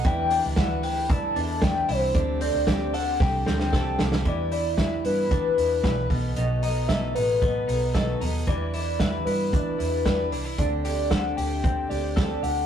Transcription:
<<
  \new Staff \with { instrumentName = "Soft synth lead" } { \time 4/4 \key e \minor \tempo 4 = 114 g''4 fis''8 g''8 a''4 g''8 c''8~ | c''8 d''4 fis''8 g''4. r8 | d''8 d''8 e''8 b'2 r8 | dis''8 dis''8 e''8 b'2 r8 |
d''8 d''8 e''8 b'2 r8 | d''8 d''8 fis''8 g''4 d''4 fis''8 | }
  \new Staff \with { instrumentName = "Clean electric guitar" } { \time 4/4 \key e \minor e8 d'8 e'8 b'8 e'8 d'4 e'8 | d8 c'8 g'8 a'8 g'8 c'8 a'8 g'8 | e8 e'8 b'8 e'8 d'8 e'8 b'8 b,8 | b,8 dis'8 a'8 dis'8 b8 dis'8 a'8 dis'8 |
e8 e'8 b'8 e'8 d'8 e'8 b'8 d'16 e'16 | d8 g'8 a'8 g'8 c'8 g'8 a'8 g'8 | }
  \new Staff \with { instrumentName = "Twelve-string acoustic guitar" } { \time 4/4 \key e \minor <e g d' e' b'>8 <e' b'>8 <e g d' e' b'>8 <d' e' b'>8 <g d' e' b'>8 <d' e' b'>8 <e g d' e' b'>8 <d' e' b'>8 | <d g c' g' a'>8 <c' g' a'>8 <d g c' g' a'>8 <c' g' a'>8 <g c' g' a'>8 <c' g' a'>8 <d g c' g' a'>8 <c' g' a'>8 | <e g d' e' b'>8 <d' e' b'>8 <e g d' e' b'>8 <d' e' b'>8 <g d' e' b'>8 <d' e' b'>8 <e g d' e' b'>8 <fis b dis' a'>8 | <b, dis fis b dis' a'>8 <fis b dis' a'>8 <b, dis fis b dis' a'>8 <fis b dis' a'>8 <fis b dis' a'>8 <fis b dis' a'>8 <b, dis fis b dis' a'>8 <fis b dis' a'>8 |
<e g d' e' b'>8 <d' e' b'>8 <e g d' e' b'>8 <d' e' b'>8 <g d' e' b'>8 <d' e' b'>8 <e g d' e' b'>8 <d' e' b'>8 | <d g c' g' a'>8 <c' g' a'>8 <d g c' g' a'>8 <c' g' a'>8 <g c' g' a'>8 <c' g' a'>8 <d g c' g' a'>8 <c' g' a'>8 | }
  \new Staff \with { instrumentName = "Fingered electric bass" } { \clef bass \time 4/4 \key e \minor e,8. d,4~ d,16 g,8 e,4 c,8 | d,8. d,4~ d,16 c,8 d,8 c,8 c,8 | e,4. g,8 e8 e,8 b,,8 b,,8 | b,,4. a,,4 b,,4 dis,8 |
e,4. g,8 e8 e,4 c,8 | d,4. d,4 d,4 d,8 | }
  \new DrumStaff \with { instrumentName = "Drums" } \drummode { \time 4/4 <hh bd>8 hho8 <hh bd sn>8 hho8 <hh bd>8 hho8 <hh bd sn>8 hho8 | <hh bd>8 hho8 <hh bd sn>8 hho8 <bd sn>8 sn16 sn16 <bd sn>8 sn16 sn16 | <hh bd>8 hho8 <hh bd sn>8 hho8 <hh bd>8 hho8 <hh bd sn>8 <hho bd>8 | hh8 hho8 <hh bd sn>8 hho8 <hh bd>8 hho8 <hh bd sn>8 hho8 |
<hh bd>8 hho8 <hh bd sn>8 hho8 <hh bd>8 hho8 <hh bd sn>8 hho8 | <hh bd>8 hho8 <hh bd sn>8 hho8 <hh bd>8 hho8 <hh bd sn>8 hho8 | }
>>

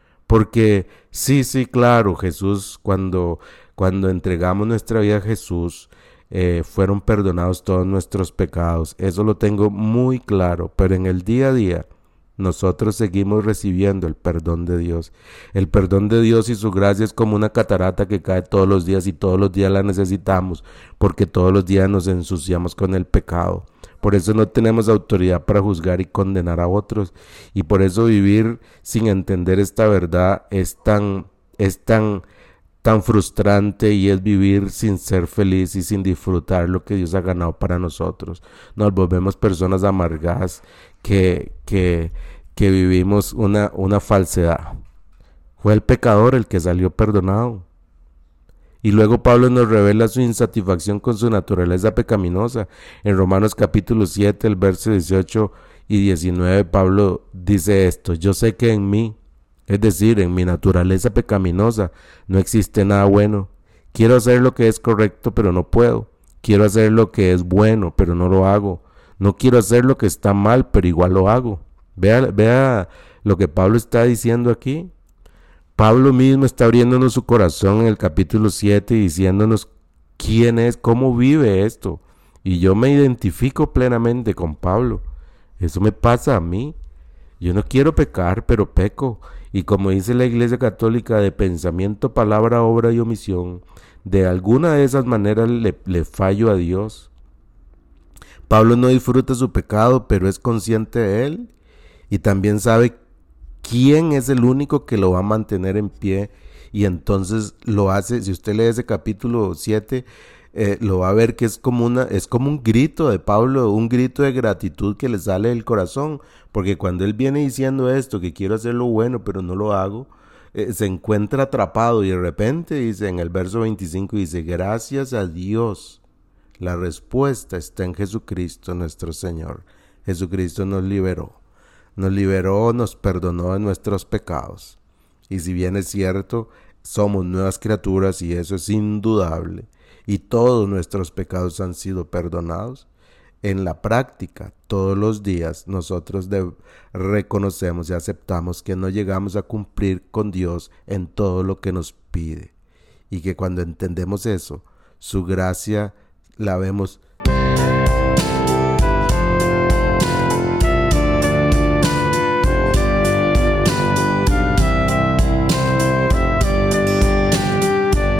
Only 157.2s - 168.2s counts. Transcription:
<<
  \new Staff \with { instrumentName = "Flugelhorn" } { \time 6/8 \key c \major \tempo 4. = 66 c''8 c''4 a'4 b'8 | c''4. b'8 r8 e''8 | d''8 d''4 b'4 c''8 | d''4. b'4 f''8 |
e''8 e''8 r8 c''4 e''8 | d''8 d''4 g'4 d''8 | }
  \new Staff \with { instrumentName = "French horn section" } { \time 6/8 \key c \major e'2. | f'2. | d'2 r8 g'8 | f'2~ f'8 r8 |
e'2. | g'2. | }
  \new Staff \with { instrumentName = "Grand piano" } { \time 6/8 \key c \major c8 e'8 g'8 e'8 g'8 e'8 | f8 f'8 a'8 f'8 a'8 f'8 | d8 d'8 f'8 d'8 f'8 d'8 | g8 d'8 g8 d'8 g8 d'8 |
c8 c'8 e'8 c'8 e'8 c'8 | g8 d'8 g8 d'8 g8 d'8 | }
  \new Staff \with { instrumentName = "Steel-string acoustic guitar" } { \time 6/8 \key c \major <g g'>8 e'8 c'8 e'8 g'8 e'8 | <f a'>8 f'8 c'8 f'8 a'8 f'8 | <f a'>8 d'8 a8 d'8 a'8 d'8 | <b g'>8 d'8 b8 d'8 g'8 d'8 |
<e g'>8 e'8 c'8 e'8 g'8 e'8 | <g g'>8 c'16 d'16 c'8 d'8 g'8 d'8 | }
  \new Staff \with { instrumentName = "Tuba" } { \clef bass \time 6/8 \key c \major c,2~ c,8 g,,8 | f,,2~ f,,8 c,8 | d,2 r8 f,,8 | g,,2~ g,,8 b,,8 |
c,2~ c,8 f,,8 | g,,2 r8 g,,8 | }
  \new DrumStaff \with { instrumentName = "Drums" } \drummode { \time 6/8 <cymc bd>8 hh8 <hh bd>8 <hh sn>8 hh8 <hh bd>8 | <hh bd>8 hh8 <hh bd>8 <hh sn>8 hh8 <hh bd>8 | <hh bd>8 hh8 <hh bd>8 <hh sn>8 hh8 <hh bd>8 | <hh bd>8 hh8 <hh bd>8 <hh sn>8 hh8 <hh bd>8 |
<hh bd>8 hh8 <hh bd>8 <hh sn>8 hh8 <hh bd>8 | <hh bd>8 hh8 <hh bd>8 <hh sn>8 hh8 <hh bd>8 | }
>>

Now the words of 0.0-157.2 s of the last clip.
Porque sí, sí, claro, Jesús, cuando, cuando entregamos nuestra vida a Jesús, eh, fueron perdonados todos nuestros pecados. Eso lo tengo muy claro, pero en el día a día nosotros seguimos recibiendo el perdón de Dios. El perdón de Dios y su gracia es como una catarata que cae todos los días y todos los días la necesitamos porque todos los días nos ensuciamos con el pecado. Por eso no tenemos autoridad para juzgar y condenar a otros y por eso vivir sin entender esta verdad es tan es tan tan frustrante y es vivir sin ser feliz y sin disfrutar lo que Dios ha ganado para nosotros. Nos volvemos personas amargadas que, que, que vivimos una, una falsedad. Fue el pecador el que salió perdonado. Y luego Pablo nos revela su insatisfacción con su naturaleza pecaminosa. En Romanos capítulo 7, el verso 18 y 19, Pablo dice esto, yo sé que en mí, Es decir, en mi naturaleza pecaminosa no existe nada bueno. Quiero hacer lo que es correcto, pero no puedo. Quiero hacer lo que es bueno, pero no lo hago. No quiero hacer lo que está mal, pero igual lo hago. Vea, vea lo que Pablo está diciendo aquí. Pablo mismo está abriéndonos su corazón en el capítulo 7 y diciéndonos quién es, cómo vive esto. Y yo me identifico plenamente con Pablo. Eso me pasa a mí. Yo no quiero pecar, pero peco. Y como dice la Iglesia Católica, de pensamiento, palabra, obra y omisión, de alguna de esas maneras le, fallo a Dios. Pablo no disfruta su pecado, pero es consciente de él y también sabe quién es el único que lo va a mantener en pie y entonces lo hace, si usted lee ese capítulo 7, eh, lo va a ver que es como, una, es como un grito de Pablo, un grito de gratitud que le sale del corazón, porque cuando él viene diciendo esto, que quiero hacer lo bueno, pero no lo hago, eh, se encuentra atrapado y de repente dice en el verso 25, dice, gracias a Dios, la respuesta está en Jesucristo nuestro Señor. Jesucristo nos liberó, nos liberó, nos perdonó de nuestros pecados. Y si bien es cierto, somos nuevas criaturas y eso es indudable, y todos nuestros pecados han sido perdonados, en la práctica, todos los días, nosotros reconocemos y aceptamos que no llegamos a cumplir con Dios en todo lo que nos pide. Y que cuando entendemos eso, su gracia la vemos